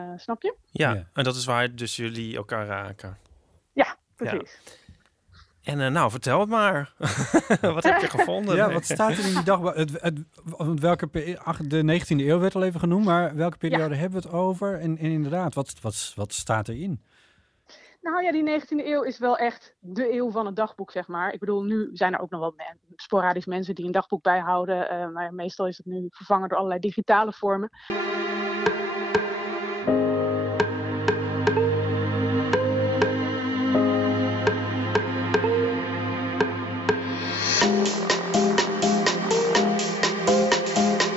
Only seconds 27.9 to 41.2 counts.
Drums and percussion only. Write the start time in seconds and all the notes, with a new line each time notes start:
28.66 cross-stick
29.15 cross-stick
30.60 cross-stick
31.08 cross-stick
31.47 cross-stick
32.53 cross-stick
33.02 cross-stick
34.47 cross-stick
34.95 cross-stick
35.34 cross-stick
36.41 cross-stick
36.89 cross-stick
37.61 snare
37.86 open hi-hat
38.10 snare
38.34 open hi-hat
38.58 snare
38.82 open hi-hat
39.06 snare
39.31 open hi-hat
39.55 snare
39.79 open hi-hat
40.03 snare
40.27 open hi-hat
40.52 snare
40.66 open hi-hat
40.76 open hi-hat
41.00 snare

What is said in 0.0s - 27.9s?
snap je? Ja, Ja. en dat is waar dus jullie elkaar raken. Ja, precies. En eh, nou, vertel het maar. wat heb je gevonden? Ja, wat staat er in die dagboek? Het, het, welke, ach, de 19e eeuw werd al even genoemd, maar welke periode hebben we het over? En, en inderdaad, wat, wat, wat staat erin? Nou ja, die 19e eeuw is wel echt de eeuw van het dagboek, zeg maar. Ik bedoel, nu zijn er ook nog wel sporadisch mensen die een dagboek bijhouden. eh, maar meestal is het nu vervangen door allerlei digitale vormen.